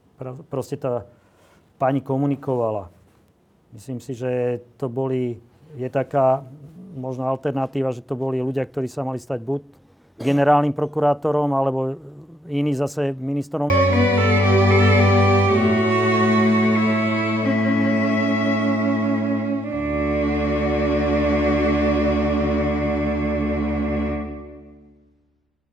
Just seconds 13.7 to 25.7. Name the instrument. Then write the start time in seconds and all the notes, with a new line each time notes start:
cello
Already playing: F#2 C#4 C#5 D5
13.93 G2 B3 B4 D5
14.18 A4
14.43 G4
14.71 A4
14.99 G4
15.54 A2 A3 F#4 C#5
16.77 E4
17.43 C#4 E5
19.72 D2 D3 D4 F#4